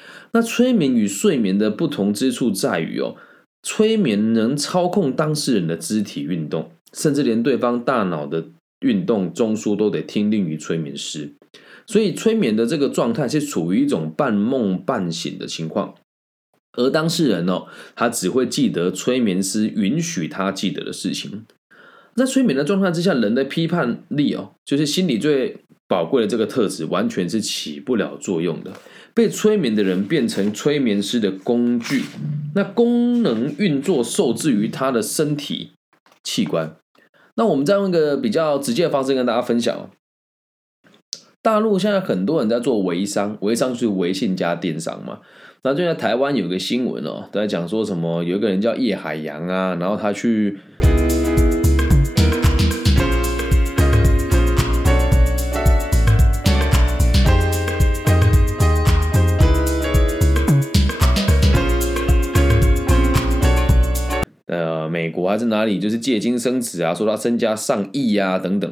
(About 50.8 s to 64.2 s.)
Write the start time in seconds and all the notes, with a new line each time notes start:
Already playing: F4
50.82 C#2 B3 D#4 E4 G#4, kick, shaker
50.98 shaker
51.10 open hi-hat, shaker
51.23 B3 D#4 E4 G#4, shaker
51.37 kick, shaker
51.52 shaker
51.64 C#2, open hi-hat, shaker
51.79 cross-stick, shaker
51.90 C#3, kick, shaker
52.05 shaker
52.16 D#2 B3 D#4 E4 A#4, snare, open hi-hat, shaker
52.32 cross-stick, shaker
52.44 C#2, kick, clap, shaker
52.59 D#2, snare, shaker
52.71 cross-stick, open hi-hat, shaker
52.85 C#2, snare, shaker
52.96 A#1 C#4 F4 G#4 C5, kick, shaker
53.12 shaker
53.24 open hi-hat, shaker
53.39 cross-stick, shaker
53.52 kick, shaker
53.66 shaker
53.76 C#2 C#4 F4 G#4 D#5, cross-stick, open hi-hat, shaker
53.93 cross-stick, mid tom, shaker
54.05 kick, shaker
54.19 shaker
54.30 A#1 C#4 F4 G#4 C5, open hi-hat, shaker
54.47 shaker
54.58 A#1, kick, clap, shaker
54.74 shaker
54.84 B1 C#4 F#4 A4 C#5, open hi-hat, shaker
54.90 D4
55.00 shaker
55.12 B1, kick, shaker
55.26 shaker
55.38 open hi-hat, shaker
55.52 D4 F#4 A4 E5, shaker
55.66 kick, shaker
55.80 shaker
55.92 A1, open hi-hat, shaker
56.07 cross-stick, mid tom, shaker
56.19 kick, shaker
56.33 shaker
56.44 C#2 D4 F#4 A4 C#5, snare, open hi-hat, shaker
56.54 D5
56.61 cross-stick, shaker
56.73 B1, kick, clap, shaker
56.88 shaker
57.00 A#1, open hi-hat, shaker
57.14 B1, snare, shaker
57.25 F2 D#4 G4 G#4 C5, kick, shaker
57.41 shaker
57.53 open hi-hat, shaker
57.68 cross-stick, shaker
57.80 kick, shaker
57.95 shaker
58.05 F2 D#4 G4 G#4 D#5, cross-stick, open hi-hat, shaker
58.22 cross-stick, mid tom, shaker
58.33 kick, shaker
58.48 shaker
58.58 D#2 D#4 G4 G#4 D#5, open hi-hat, shaker
58.76 shaker
58.87 D#2, kick, clap, shaker
59.02 shaker
59.12 F2 D#4 G4 G#4 C5, open hi-hat, shaker
59.28 shaker
59.39 C#2 D#4 E4 G#4 B4, kick, shaker
59.55 shaker
59.67 open hi-hat, shaker
59.80 D#4 E4 G#4 C#5, shaker
59.94 kick, shaker
60.09 shaker
60.21 C#2, open hi-hat, shaker
60.36 cross-stick, shaker
60.48 C#3, shaker
60.62 shaker
60.74 C#2, snare, open hi-hat, shaker
60.89 cross-stick, shaker
61.01 B1 C#5 E5, clap, shaker
61.16 B4 D#5, snare, shaker
61.28 C#2 A#4 C#5, cross-stick, open hi-hat, shaker
61.42 C#2 G#4 B4, snare, shaker
61.53 A#1 C#4 F4 G#4 C5, kick, shaker
61.69 shaker
61.81 open hi-hat, shaker
61.96 cross-stick, high agogo, shaker
62.08 kick, low woodblock, shaker
62.23 shaker
62.34 C#2 C#4 F4 G#4 C#5, cross-stick, open hi-hat, high agogo, shaker
62.50 cross-stick, mid tom, shaker
62.62 kick, shaker
62.76 shaker
62.87 A#1 C4 F4 G#4 C5, open hi-hat, high agogo, shaker
62.93 C#4
63.04 shaker
63.15 A#1, kick, clap, high agogo, shaker
63.31 shaker
63.41 B1 D4 F#4 A4 C#5, open hi-hat, shaker
63.57 high agogo, shaker
63.69 B1, kick, shaker
63.83 shaker
63.95 open hi-hat, shaker
64.09 D4 F#4 A4 C#5, high agogo, shaker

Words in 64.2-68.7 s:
呃美国还是哪里，就是借精生子啊，说他身家上亿啊等等。